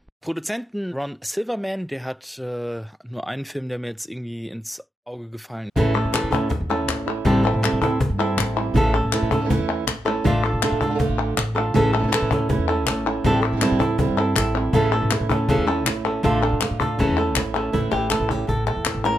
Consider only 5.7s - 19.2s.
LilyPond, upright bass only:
\new Staff \with { instrumentName = "Upright bass" } { \clef bass \time 4/4 \tempo 4 = 160 a,,8. a,8 a,4 e,8. a,,4 | a,,8. a,8 a,4 g,8. a,,4 | a,,8. a,8 a,4 e,8. a,,4 | a,,8. a,8 a,4 a,,8. a,,4 |
a,,8. a,8 a,4 e,8. a,,4 | a,,8. a,8 a,4 g,8. a,,4 | a,,8. a,8 a,4 e,8. a,,4 | a,,8. a,8 a,8. a,,16 e,8. a,,4 |
a,,8 a,,8. a,,8. a,,8. e,8 a,,8. | }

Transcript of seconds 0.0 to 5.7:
Produzenten Ron Silverman, der hat äh, nur einen Film, der mir jetzt irgendwie ins Auge gefallen